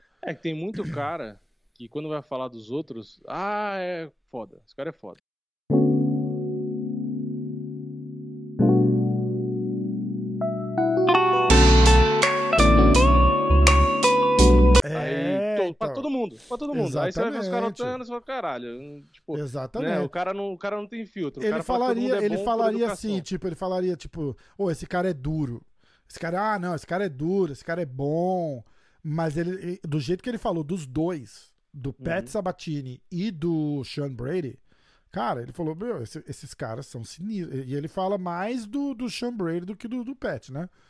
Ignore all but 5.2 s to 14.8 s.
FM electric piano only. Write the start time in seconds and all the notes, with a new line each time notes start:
5.70 D3 A3 B3 C#4 F#4
8.59 B2 G3 A3 B3 D4 F4
8.69 F#4
10.41 E5
10.78 E4 F#5
10.97 F#4
11.14 G4 A5
11.33 B4
11.49 D3 A3 B3 C#4 F#4
12.57 D3 A3 B3 C#4 E4
12.77 A3 B3 C#4 D4 F#4
14.38 G3 A3 B3 D4 F#4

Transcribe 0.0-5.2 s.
É que tem muito cara que quando vai falar dos outros, ah, é foda, esse cara é foda.